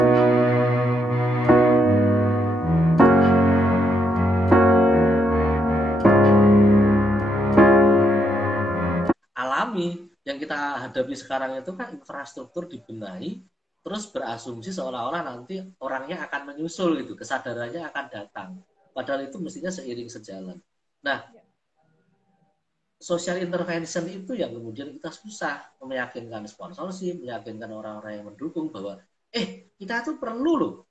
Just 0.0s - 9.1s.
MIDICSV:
0, 0, Header, 1, 3, 480
1, 0, Start_track
1, 0, Tempo, 761421
1, 1894, Time_signature, 4, 2, 24, 8
1, 5755, End_track
2, 0, Start_track
2, 0, Title_t, "Grand piano"
2, 0, Program_c, 0, 0
2, 0, Note_on_c, 0, 59, 62
2, 0, Note_on_c, 0, 63, 52
2, 0, Note_on_c, 0, 66, 63
2, 76, Control_c, 0, 64, 127
2, 881, Note_off_c, 0, 59, 0
2, 882, Note_off_c, 0, 63, 0
2, 885, Note_off_c, 0, 66, 0
2, 936, Note_on_c, 0, 59, 57
2, 937, Note_on_c, 0, 63, 53
2, 938, Note_on_c, 0, 66, 65
2, 1847, Note_off_c, 0, 59, 0
2, 1848, Note_off_c, 0, 63, 0
2, 1848, Note_off_c, 0, 66, 0
2, 1888, Note_on_c, 0, 58, 67
2, 1889, Note_on_c, 0, 61, 58
2, 1892, Note_on_c, 0, 49, 52
2, 1893, Note_on_c, 0, 66, 72
2, 1902, Control_c, 0, 64, 0
2, 2013, Control_c, 0, 64, 127
2, 2586, Note_off_c, 0, 49, 0
2, 2802, Note_off_c, 0, 58, 0
2, 2802, Note_off_c, 0, 61, 0
2, 2804, Note_off_c, 0, 66, 0
2, 2845, Note_on_c, 0, 58, 61
2, 2848, Note_on_c, 0, 61, 61
2, 2850, Note_on_c, 0, 66, 75
2, 3759, Note_off_c, 0, 58, 0
2, 3760, Note_off_c, 0, 61, 0
2, 3761, Note_off_c, 0, 66, 0
2, 3811, Note_on_c, 0, 56, 66
2, 3813, Note_on_c, 0, 61, 64
2, 3816, Note_on_c, 0, 44, 62
2, 3817, Control_c, 0, 64, 0
2, 3818, Note_on_c, 0, 65, 71
2, 3920, Control_c, 0, 64, 127
2, 4505, Note_off_c, 0, 44, 0
2, 4720, Note_off_c, 0, 56, 0
2, 4721, Note_off_c, 0, 61, 0
2, 4724, Note_off_c, 0, 65, 0
2, 4773, Note_on_c, 0, 56, 68
2, 4774, Note_on_c, 0, 61, 61
2, 4780, Note_on_c, 0, 65, 75
2, 5683, Note_off_c, 0, 56, 0
2, 5684, Note_off_c, 0, 61, 0
2, 5686, Note_off_c, 0, 65, 0
2, 5731, Note_on_c, 0, 58, 60
2, 5732, Note_on_c, 0, 49, 60
2, 5733, Note_on_c, 0, 61, 62
2, 5734, Note_on_c, 0, 66, 75
2, 5738, Control_c, 0, 64, 0
2, 5755, Note_off_c, 0, 49, 0
2, 5755, Note_off_c, 0, 58, 0
2, 5755, Note_off_c, 0, 61, 0
2, 5755, Note_off_c, 0, 66, 0
2, 5755, End_track
3, 0, Start_track
3, 0, Title_t, "Cello section"
3, 0, Program_c, 1, 48
3, 0, Note_on_c, 1, 47, 79
3, 667, Note_off_c, 1, 47, 0
3, 689, Note_on_c, 1, 47, 74
3, 1148, Note_off_c, 1, 47, 0
3, 1173, Note_on_c, 1, 44, 60
3, 1628, Note_off_c, 1, 44, 0
3, 1650, Note_on_c, 1, 40, 71
3, 1875, Note_off_c, 1, 40, 0
3, 1887, Note_on_c, 1, 42, 94
3, 2584, Note_off_c, 1, 42, 0
3, 2606, Note_on_c, 1, 42, 73
3, 3064, Note_off_c, 1, 42, 0
3, 3086, Note_on_c, 1, 40, 62
3, 3312, Note_off_c, 1, 40, 0
3, 3331, Note_on_c, 1, 39, 72
3, 3554, Note_off_c, 1, 39, 0
3, 3571, Note_on_c, 1, 39, 60
3, 3793, Note_off_c, 1, 39, 0
3, 3808, Note_on_c, 1, 37, 85
3, 4501, Note_off_c, 1, 37, 0
3, 4530, Note_on_c, 1, 37, 73
3, 4984, Note_off_c, 1, 37, 0
3, 5015, Note_on_c, 1, 44, 69
3, 5466, Note_off_c, 1, 44, 0
3, 5493, Note_on_c, 1, 41, 73
3, 5715, Note_off_c, 1, 41, 0
3, 5755, End_track
0, 0, End_of_file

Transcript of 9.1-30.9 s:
alami. Yang kita hadapi sekarang itu kan infrastruktur dibenahi, terus berasumsi seolah-olah nanti orangnya akan menyusul gitu, kesadarannya akan datang. Padahal itu mestinya seiring sejalan. Nah, ya social intervention itu yang kemudian kita susah meyakinkan sponsorship, meyakinkan orang-orang yang mendukung bahwa eh kita tuh perlu loh